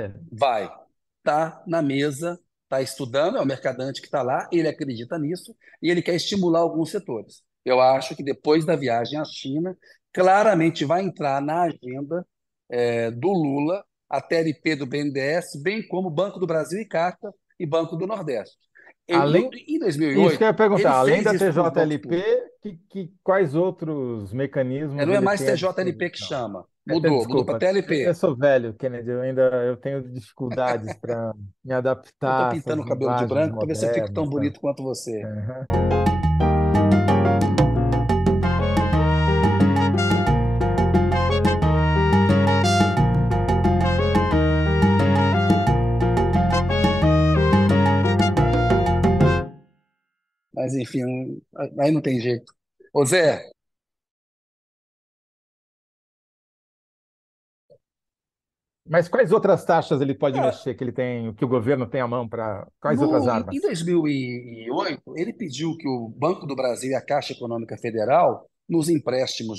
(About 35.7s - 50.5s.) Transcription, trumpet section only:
X:1
M:4/4
L:1/8
Q:1/4=178
K:Fm
V:1 name="Trumpet section"
z8 | z8 | [cc'] [dd'] [cc'] [Bb]4- [Bb] | [Bb] f2 z4 z |
[cc'] [dd'] [cc'] [Bb]4- [Bb] | [Bb] f2 z4 z | [cc'] [dd'] [cc'] [Bb]4- [Bb] | [Bb] f2 z4 z |
[cc'] [dd']2 [ee']2 [cc']2 [Bb]- | [Bb] [Bb] f f4 z | c z6 z |]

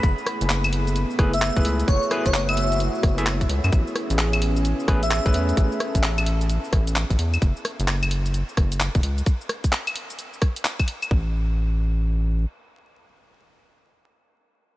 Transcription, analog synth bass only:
X:1
M:4/4
L:1/16
Q:"Swing 16ths" 1/4=130
K:F#m
V:1 name="Analog synth bass" clef=bass
F,,, z2 F,,,6 z F,,,3 F,,, C,,2 | F,,, z2 F,,,6 z F,,,3 E,,, C,, F,, | A,,, z2 A,,,6 z A,,,3 A,,, E,,2 | A,,, z2 A,,,6 z A,,,3 A,,, E,,2 |
F,,, z2 F,,,6 z F,,,3 F,,, C,,2 | z16 | A,,,12 z4 | z16 |]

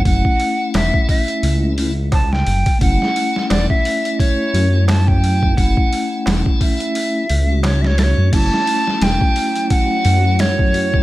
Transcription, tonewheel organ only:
X:1
M:4/4
L:1/16
Q:"Swing 16ths" 1/4=87
K:F#phr
V:1 name="Tonewheel organ"
[A,CE]8- [A,CE]2 [A,CE] z4 z | [A,CE]8- [A,CE]3 [A,CE]4- [A,CE] | [A,CE]8- [A,CE]2 z [A,CF]4- [A,CF] | [A,CE]8- [A,CE]3 [A,CE]4- [A,CE] |]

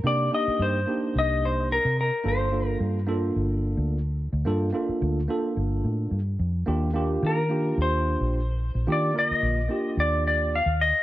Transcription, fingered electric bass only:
X:1
M:4/4
L:1/16
Q:"Swing 16ths" 1/4=109
K:Gm
V:1 name="Fingered electric bass" clef=bass
C,2 z2 G,,2 z2 C,,4- C,, C,2 z | G,,,4 G,,4 G,,,3 D,,4 D,, | G,,2 z2 D,,2 z2 G,,,2 A,,2 G,,2 F,,2 | E,,4 E,4 E,,3 B,,,4 B,,, |
E,2 z2 B,,,2 z2 E,,4- E,, E,,2 z |]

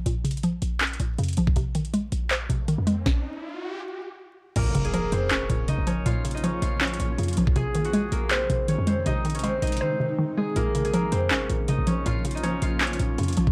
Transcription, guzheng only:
X:1
M:4/4
L:1/16
Q:1/4=160
K:Bbm
V:1 name="Guzheng"
z16 | z16 | z16 | [B,B]3 [Aa] [B,B]2 [Cc]2 [Dd]4 [Ee]2 [Dd]2 |
[Ff]3 [Ee] [Dd]2 [Ff]2 [Dd]8 | [Aa]3 [Gg] [Aa]2 [B,B]2 [Cc]4 [Dd]2 [Cc]2 | [Ee]3 [Dd] [Cc]2 [Ee]2 [Cc]6 [Aa]2 | [B,B]3 [Aa] [B,B]2 [Cc]2 [Dd]4 [Ee]2 [Dd]2 |
[Ff]3 [Ee] [Dd]2 [Ff]2 [Dd]8 |]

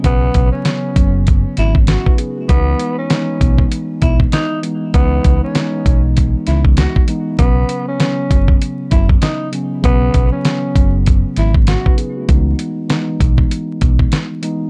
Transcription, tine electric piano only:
X:1
M:4/4
L:1/16
Q:"Swing 16ths" 1/4=98
K:C#m
V:1 name="Tine electric piano"
z12 z [DB] [B,G] [A,F]- | [A,F] z12 z3 | z16 | z16 |
z12 z [DB] [B,G] [A,F]- | [A,F] z12 z3 |]
V:2 name="Tine electric piano"
[C,F,B,C]2 z2 [C,F,B,C]6 z6 | [E,G,B,D]2 z2 [E,G,B,D]6 z4 [E,G,B,D]2 | [E,G,B,D]2 z2 [E,G,B,D]6 z4 [E,G,B,D]2 | [C,F,B,C]2 z2 [C,F,B,C]6 z4 [C,F,B,C]2 |
[C,F,B,C]2 z2 [C,F,B,C]6 z6 | [E,G,B,D]2 z2 [E,G,B,D]6 z4 [E,G,B,D]2 |]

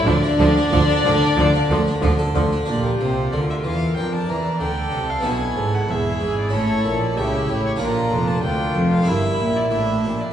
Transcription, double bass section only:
X:1
M:4/4
L:1/8
Q:1/4=93
K:Bblyd
V:1 name="Double bass section" clef=bass
D,, D,, D,, D,, D,, D,, D,, D,, | B,,, C,, D,, E,, F,, E,, D,, C,, | =B,,, ^G,,, E,,, G,,, A,,, _B,,, ^C,, A,,, | B,,, F,,, D,, F,,, G,,, B,,, A,,, B,,, |]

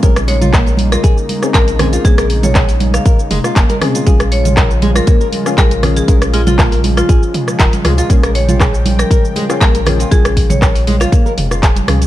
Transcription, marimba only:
X:1
M:4/4
L:1/16
Q:"Swing 16ths" 1/4=119
K:Dblyd
V:1 name="Marimba"
z2 d z4 B z4 B z3 | A z2 d z3 f6 z3 | z2 d z4 B z4 B z2 A- | A2 F F z3 F6 z3 |
z2 d z4 B z4 B z3 | A z2 d z3 f6 z3 |]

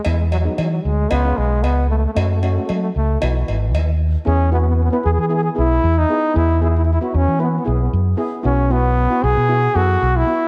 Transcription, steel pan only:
X:1
M:4/4
L:1/16
Q:1/4=115
K:E
V:1 name="Steel pan"
[G,B,E]2 z [G,B,D]4 z [G,C^E] [G,CE]4 z3 | [A,CF] z [A,CF] [A,CF]4- [A,CF] [B,EF]6 z2 | [B,EG] z [B,EF]2 z [B,EB]2 z [B,EG] z [B,EG]2 z2 [B,EG] z | [B,EG] z [B,EG]2 z [B,EF]2 z [B,EB] z [B,EG]2 z2 [B,EG] z |
[B,EF] z [B,EF]2 z [B,EF]2 z [B,EF] z [B,EA]2 z2 [B,EF] z |]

